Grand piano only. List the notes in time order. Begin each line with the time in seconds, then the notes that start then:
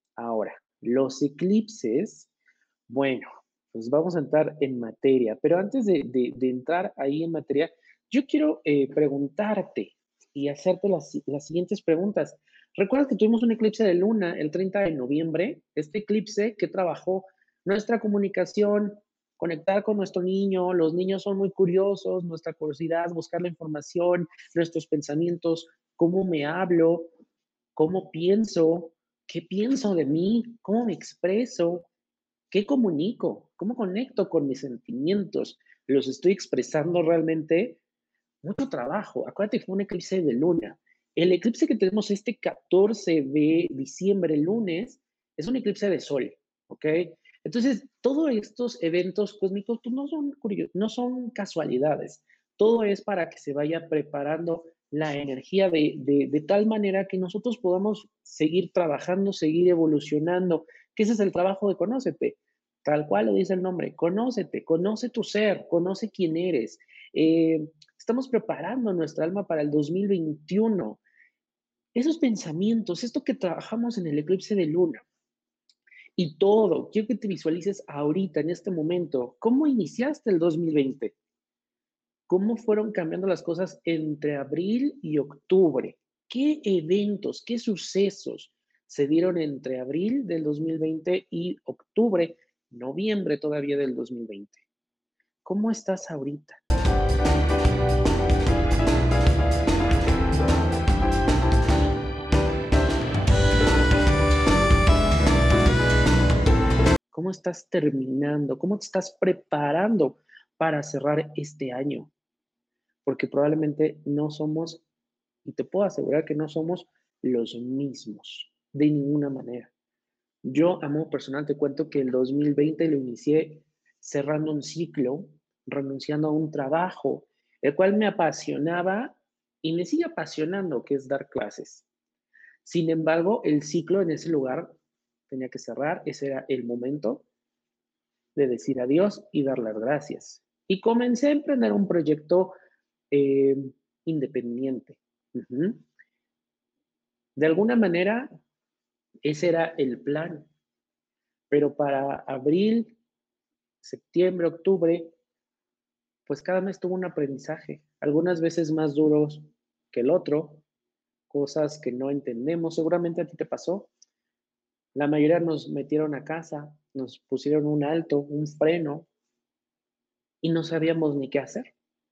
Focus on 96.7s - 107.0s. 96.70 C5 A5
96.85 G2 D4 G4 B4 F#5
97.18 D4 G4 B4 F#5
97.50 D4 G4 B4 F#5
97.78 D4 G4 B4 F#5
98.18 D4 G4 B4 F#5
98.47 E3 E4 G#4 D5 F5
98.79 E4 G#4 D5 E5
99.11 E4 G#4 D5 F5
99.38 E4 G#4 D5 F5
99.80 E4 G#4 D5 F5
100.07 E3 C4 A4 B4 G5
100.40 C4 A4 B4 D5
100.48 C5 A5
100.72 B4 G5
100.89 G2
101.01 E4 G4 C5 G5
101.41 E4 G4 C5 A5
101.70 D3 D4 G4 B4 G5
102.33 D4 G4 B4
102.72 D4 G4 C5 E5
103.30 G2 D4 G4 B4
103.60 D4 G4 A4
103.92 D4 G4 B4
104.19 D4 G4 B4
104.59 D4 G4 D5
104.88 E3 G#3 B3 D4 E4 B4
105.19 G#3 B3 D4 E4 B4
105.51 G#3 B3 D4 E4 F#4
105.79 G#3 B3 D4 E4 G#4
106.19 G#3 B3 D4 E4 B4
106.46 A2 C4 E4 A4
106.78 C4 E4 A4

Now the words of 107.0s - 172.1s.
¿Cómo estás terminando? ¿Cómo te estás preparando para cerrar este año? Porque probablemente no somos, y te puedo asegurar que no somos los mismos, de ninguna manera. Yo, a modo personal, te cuento que el 2020 lo inicié cerrando un ciclo, renunciando a un trabajo, el cual me apasionaba y me sigue apasionando, que es dar clases. Sin embargo, el ciclo en ese lugar tenía que cerrar, ese era el momento de decir adiós y dar las gracias. Y comencé a emprender un proyecto eh, independiente. De alguna manera, ese era el plan. Pero para abril, septiembre, octubre, pues cada mes tuvo un aprendizaje, algunas veces más duros que el otro, cosas que no entendemos, seguramente a ti te pasó. La mayoría nos metieron a casa, nos pusieron un alto, un freno, y no sabíamos ni qué hacer,